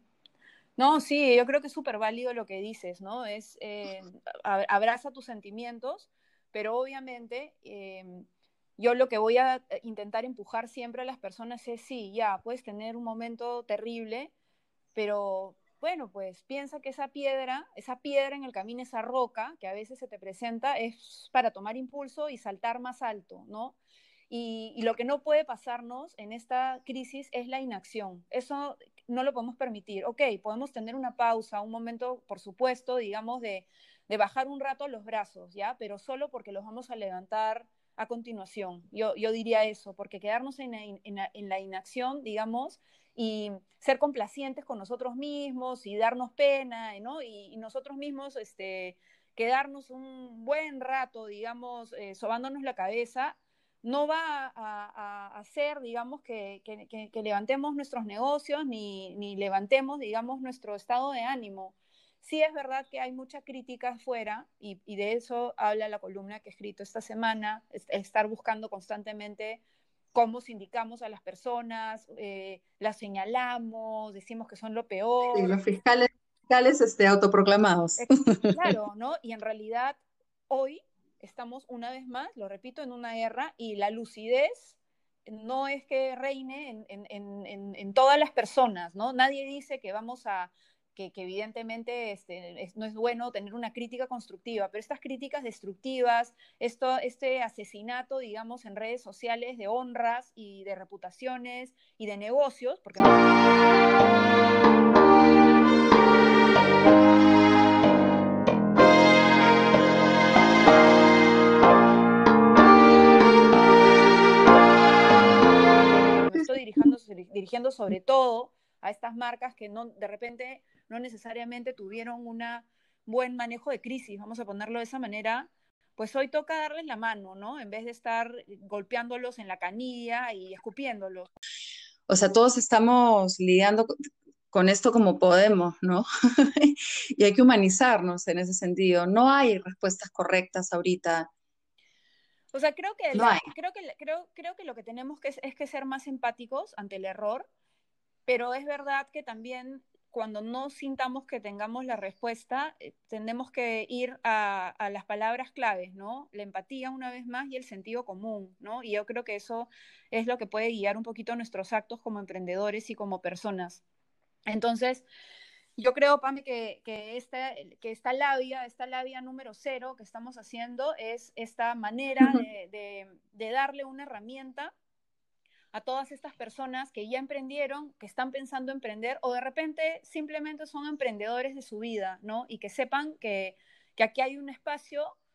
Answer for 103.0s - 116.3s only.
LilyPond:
<<
  \new Staff \with { instrumentName = "String section" } { \time 6/8 \key ees \major \tempo 4. = 63 << { bes'4 g'8 f'4 r8 | g'4 c''8 bes'4. | aes'2 r4 | c''4 bes'8 c''4.~ |
c''2 r4 | g'4 bes'8 bes'4. | aes'4. f'4 r8 | } \\ { <d' f'>4. <bes d'>4. | <bes d'>4. <d' g'>4. | <c' ees'>2 r4 | <ees' aes'>4. <ees' aes'>4.~ |
<ees' aes'>2 r4 | <bes d'>4. <d' g'>4. | <d' f'>4. <aes d'>4. | } >> }
  \new Staff \with { instrumentName = "Grand piano" } { \time 6/8 \key ees \major <bes d' f' d''>2. | <bes d' g' d''>2. | <aes ees' c'' g''>2. | <g aes ees' f' c''>2. |
<bes ees' ees'' g''>4. <bes f' aes' c'' d''>4. | <bes d' ges' g' d''>2. | <bes f' aes' c'' d''>2. | }
  \new Staff \with { instrumentName = "Grand piano" } { \clef bass \time 6/8 \key ees \major bes,4. r4. | ees4. r4. | aes,4. r4. | r2. |
bes,4. bes,4. | d4. r4. | bes,4. r4. | }
  \new Staff \with { instrumentName = "Slap bass" } { \clef bass \time 6/8 \key ees \major bes,,4. aes,,4 d,8 | ees,4. d,4 g,,8 | aes,,4. g,,4 fes,,8 | f,,4. f,,4 a,,8 |
bes,,4. bes,,4 d,8 | ees,4 d,8 bes,,4. | bes,,4 aes,,8 f,4. | }
>>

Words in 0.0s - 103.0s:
No, sí, yo creo que es súper válido lo que dices, ¿no? Es, abraza tus sentimientos, pero obviamente em, yo lo que voy a eh, intentar empujar siempre a las personas es, sí, ya, puedes tener un momento terrible, pero bueno, pues piensa que esa piedra, esa piedra en el camino, esa roca que a veces se te presenta, es para tomar impulso y saltar más alto, ¿no? Y, y, lo que no puede pasarnos en esta crisis es la inacción. Eso no lo podemos permitir. Ok, podemos tener una pausa, un momento, por supuesto, digamos, de, de bajar un rato los brazos, ¿ya? Pero solo porque los vamos a levantar a continuación. Yo, yo diría eso, porque quedarnos en, en, la inacción, digamos, y ser complacientes con nosotros mismos y darnos pena, ¿no? Y, nosotros mismos este, quedarnos un buen rato, digamos, eh, sobándonos la cabeza, no va a, hacer, digamos, que, que, levantemos nuestros negocios ni, ni, levantemos, digamos, nuestro estado de ánimo. Sí es verdad que hay mucha crítica afuera y, y de eso habla la columna que he escrito esta semana, estar buscando constantemente cómo sindicamos a las personas, eh, las señalamos, decimos que son lo peor. Sí, los fiscales, fiscales este, autoproclamados. Claro, ¿no? Y en realidad hoy estamos una vez más, lo repito, en una guerra y la lucidez no es que reine en, todas las personas, ¿no? Nadie dice que vamos a, que, evidentemente este, no es bueno tener una crítica constructiva, pero estas críticas destructivas, esto, este asesinato, digamos, en redes sociales de honras y de reputaciones y de negocios, porque